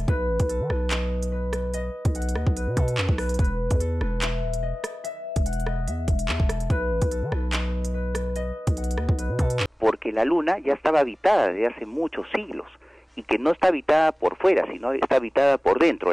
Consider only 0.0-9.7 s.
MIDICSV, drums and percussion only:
0, 0, Header, 1, 2, 480
1, 0, Start_track
1, 0, Tempo, 413793
1, 93, Time_signature, 4, 2, 24, 8
1, 11203, End_track
2, 0, Start_track
2, 0, Title_t, "Drums"
2, 93, Note_on_c, 9, 36, 114
2, 93, Note_on_c, 9, 42, 40
2, 209, Note_off_c, 9, 36, 0
2, 209, Note_off_c, 9, 42, 0
2, 458, Note_on_c, 9, 42, 84
2, 461, Note_on_c, 9, 36, 102
2, 573, Note_off_c, 9, 42, 0
2, 573, Note_on_c, 9, 42, 87
2, 577, Note_off_c, 9, 36, 0
2, 689, Note_off_c, 9, 42, 0
2, 812, Note_on_c, 9, 37, 92
2, 928, Note_off_c, 9, 37, 0
2, 1052, Note_on_c, 9, 39, 126
2, 1056, Note_on_c, 9, 42, 87
2, 1168, Note_off_c, 9, 39, 0
2, 1172, Note_off_c, 9, 42, 0
2, 1421, Note_on_c, 9, 42, 81
2, 1537, Note_off_c, 9, 42, 0
2, 1772, Note_on_c, 9, 37, 100
2, 1776, Note_on_c, 9, 42, 84
2, 1888, Note_off_c, 9, 37, 0
2, 1892, Note_off_c, 9, 42, 0
2, 2013, Note_on_c, 9, 42, 70
2, 2129, Note_off_c, 9, 42, 0
2, 2378, Note_on_c, 9, 42, 84
2, 2380, Note_on_c, 9, 36, 100
2, 2493, Note_off_c, 9, 42, 0
2, 2493, Note_on_c, 9, 42, 74
2, 2496, Note_off_c, 9, 36, 0
2, 2573, Note_off_c, 9, 42, 0
2, 2573, Note_on_c, 9, 42, 73
2, 2652, Note_off_c, 9, 42, 0
2, 2652, Note_on_c, 9, 42, 77
2, 2731, Note_on_c, 9, 37, 89
2, 2768, Note_off_c, 9, 42, 0
2, 2847, Note_off_c, 9, 37, 0
2, 2860, Note_on_c, 9, 36, 96
2, 2976, Note_off_c, 9, 36, 0
2, 2976, Note_on_c, 9, 42, 86
2, 3092, Note_off_c, 9, 42, 0
2, 3211, Note_on_c, 9, 42, 91
2, 3212, Note_on_c, 9, 36, 95
2, 3327, Note_off_c, 9, 42, 0
2, 3328, Note_off_c, 9, 36, 0
2, 3340, Note_on_c, 9, 42, 82
2, 3452, Note_on_c, 9, 39, 115
2, 3456, Note_off_c, 9, 42, 0
2, 3568, Note_off_c, 9, 39, 0
2, 3580, Note_on_c, 9, 36, 95
2, 3692, Note_on_c, 9, 37, 102
2, 3696, Note_off_c, 9, 36, 0
2, 3696, Note_on_c, 9, 46, 60
2, 3808, Note_off_c, 9, 37, 0
2, 3812, Note_off_c, 9, 46, 0
2, 3820, Note_on_c, 9, 42, 68
2, 3876, Note_off_c, 9, 42, 0
2, 3876, Note_on_c, 9, 42, 62
2, 3932, Note_off_c, 9, 42, 0
2, 3932, Note_on_c, 9, 42, 50
2, 3933, Note_on_c, 9, 36, 115
2, 3996, Note_off_c, 9, 42, 0
2, 3996, Note_on_c, 9, 42, 41
2, 4049, Note_off_c, 9, 36, 0
2, 4112, Note_off_c, 9, 42, 0
2, 4298, Note_on_c, 9, 42, 90
2, 4300, Note_on_c, 9, 36, 98
2, 4413, Note_off_c, 9, 42, 0
2, 4413, Note_on_c, 9, 42, 85
2, 4416, Note_off_c, 9, 36, 0
2, 4529, Note_off_c, 9, 42, 0
2, 4652, Note_on_c, 9, 37, 88
2, 4768, Note_off_c, 9, 37, 0
2, 4892, Note_on_c, 9, 39, 127
2, 4896, Note_on_c, 9, 42, 88
2, 5008, Note_off_c, 9, 39, 0
2, 5012, Note_off_c, 9, 42, 0
2, 5261, Note_on_c, 9, 42, 83
2, 5377, Note_off_c, 9, 42, 0
2, 5612, Note_on_c, 9, 37, 103
2, 5616, Note_on_c, 9, 42, 85
2, 5728, Note_off_c, 9, 37, 0
2, 5732, Note_off_c, 9, 42, 0
2, 5853, Note_on_c, 9, 42, 72
2, 5969, Note_off_c, 9, 42, 0
2, 6218, Note_on_c, 9, 42, 88
2, 6220, Note_on_c, 9, 36, 101
2, 6332, Note_off_c, 9, 42, 0
2, 6332, Note_on_c, 9, 42, 87
2, 6336, Note_off_c, 9, 36, 0
2, 6412, Note_off_c, 9, 42, 0
2, 6412, Note_on_c, 9, 42, 72
2, 6492, Note_off_c, 9, 42, 0
2, 6492, Note_on_c, 9, 42, 51
2, 6572, Note_on_c, 9, 37, 93
2, 6608, Note_off_c, 9, 42, 0
2, 6688, Note_off_c, 9, 37, 0
2, 6816, Note_on_c, 9, 42, 89
2, 6932, Note_off_c, 9, 42, 0
2, 7051, Note_on_c, 9, 36, 94
2, 7051, Note_on_c, 9, 42, 91
2, 7167, Note_off_c, 9, 36, 0
2, 7167, Note_off_c, 9, 42, 0
2, 7180, Note_on_c, 9, 42, 85
2, 7292, Note_on_c, 9, 39, 117
2, 7296, Note_off_c, 9, 42, 0
2, 7408, Note_off_c, 9, 39, 0
2, 7420, Note_on_c, 9, 36, 96
2, 7532, Note_on_c, 9, 37, 103
2, 7535, Note_on_c, 9, 42, 84
2, 7536, Note_off_c, 9, 36, 0
2, 7648, Note_off_c, 9, 37, 0
2, 7651, Note_off_c, 9, 42, 0
2, 7660, Note_on_c, 9, 42, 70
2, 7772, Note_off_c, 9, 42, 0
2, 7772, Note_on_c, 9, 36, 115
2, 7772, Note_on_c, 9, 42, 40
2, 7888, Note_off_c, 9, 36, 0
2, 7888, Note_off_c, 9, 42, 0
2, 8138, Note_on_c, 9, 42, 88
2, 8140, Note_on_c, 9, 36, 99
2, 8253, Note_off_c, 9, 42, 0
2, 8253, Note_on_c, 9, 42, 90
2, 8256, Note_off_c, 9, 36, 0
2, 8369, Note_off_c, 9, 42, 0
2, 8492, Note_on_c, 9, 37, 91
2, 8608, Note_off_c, 9, 37, 0
2, 8732, Note_on_c, 9, 39, 121
2, 8736, Note_on_c, 9, 42, 86
2, 8848, Note_off_c, 9, 39, 0
2, 8852, Note_off_c, 9, 42, 0
2, 9101, Note_on_c, 9, 42, 84
2, 9217, Note_off_c, 9, 42, 0
2, 9452, Note_on_c, 9, 37, 100
2, 9456, Note_on_c, 9, 42, 82
2, 9568, Note_off_c, 9, 37, 0
2, 9572, Note_off_c, 9, 42, 0
2, 9693, Note_on_c, 9, 42, 69
2, 9809, Note_off_c, 9, 42, 0
2, 10058, Note_on_c, 9, 42, 86
2, 10060, Note_on_c, 9, 36, 100
2, 10173, Note_off_c, 9, 42, 0
2, 10173, Note_on_c, 9, 42, 78
2, 10176, Note_off_c, 9, 36, 0
2, 10253, Note_off_c, 9, 42, 0
2, 10253, Note_on_c, 9, 42, 73
2, 10333, Note_off_c, 9, 42, 0
2, 10333, Note_on_c, 9, 42, 72
2, 10412, Note_on_c, 9, 37, 93
2, 10449, Note_off_c, 9, 42, 0
2, 10528, Note_off_c, 9, 37, 0
2, 10540, Note_on_c, 9, 36, 97
2, 10656, Note_off_c, 9, 36, 0
2, 10656, Note_on_c, 9, 42, 86
2, 10772, Note_off_c, 9, 42, 0
2, 10892, Note_on_c, 9, 36, 92
2, 10892, Note_on_c, 9, 42, 87
2, 11008, Note_off_c, 9, 36, 0
2, 11008, Note_off_c, 9, 42, 0
2, 11021, Note_on_c, 9, 42, 85
2, 11133, Note_on_c, 9, 39, 111
2, 11137, Note_off_c, 9, 42, 0
2, 11203, Note_off_c, 9, 39, 0
2, 11203, End_track
0, 0, End_of_file